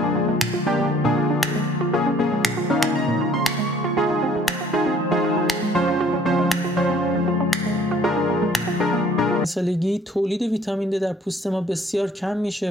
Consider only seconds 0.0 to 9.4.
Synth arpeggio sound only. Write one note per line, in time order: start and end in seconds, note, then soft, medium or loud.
0.03 0.13 D4 medium
0.15 0.25 A#3 medium
0.28 0.38 G#3 medium
0.41 0.51 A#2 medium
0.54 0.63 F4 medium
0.66 0.76 D4 loud
0.79 0.89 A#3 medium
1.04 1.14 A#2 medium
1.18 1.27 F4 medium
1.30 1.40 D4 medium
1.55 1.65 G#3 medium
1.81 1.91 F4 loud
1.93 2.03 F4 medium
2.06 2.16 C#4 medium
2.19 2.29 A#3 medium
2.32 2.41 G#3 medium
2.44 2.54 A#2 medium
2.57 2.67 F4 medium
2.70 2.80 C#4 loud
2.83 2.92 A#3 medium
3.08 3.18 A#2 medium
3.21 3.30 F4 medium
3.34 3.43 C#4 medium
3.59 3.69 G#3 medium
3.84 3.94 F4 loud
3.97 4.07 F4 loud
4.10 4.20 D#4 medium
4.22 4.32 C4 medium
4.35 4.45 G#3 medium
4.48 4.58 F3 medium
4.61 4.70 F4 medium
4.73 4.83 D#4 loud
4.86 4.96 C4 medium
5.11 5.21 F3 medium
5.24 5.34 F4 medium
5.37 5.47 D#4 medium
5.62 5.72 G#3 medium
5.88 5.98 F4 medium
6.00 6.10 F4 loud
6.13 6.23 C#4 medium
6.26 6.36 C4 medium
6.39 6.48 G#3 medium
6.52 6.61 F3 medium
6.64 6.74 F4 medium
6.77 6.87 C#4 medium
6.90 6.99 C4 medium
7.15 7.25 F3 medium
7.28 7.37 F4 medium
7.40 7.50 C#4 medium
7.66 7.76 G#3 medium
7.91 8.01 F4 loud
8.04 8.14 F4 loud
8.17 8.26 D4 medium
8.29 8.39 A#3 medium
8.42 8.52 G#3 medium
8.55 8.64 A#2 medium
8.67 8.77 F4 medium
8.80 8.90 D4 medium
8.93 9.03 A#3 medium
9.18 9.28 A#2 medium
9.31 9.41 F4 medium